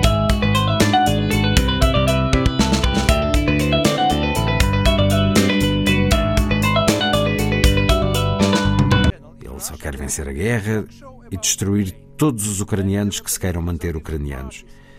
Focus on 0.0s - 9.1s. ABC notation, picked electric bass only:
X:1
M:6/8
L:1/16
Q:3/8=79
K:Em
V:1 name="Picked electric bass" clef=bass
^G,,,2 z G,,,3 ^G,, z G,,,2 G,,,2 | C,,2 z C,,3 C, z C,,2 C,,2 | D,,2 z D,,3 D, z D,,2 A,,,2 | G,,,2 z G,,,3 G,, z G,,,2 F,,,2 |
^G,,,2 z G,,,3 ^G,, z G,,,2 G,,,2 | G,,,2 z G,,,3 G,, z G,,,2 B,,,2 |]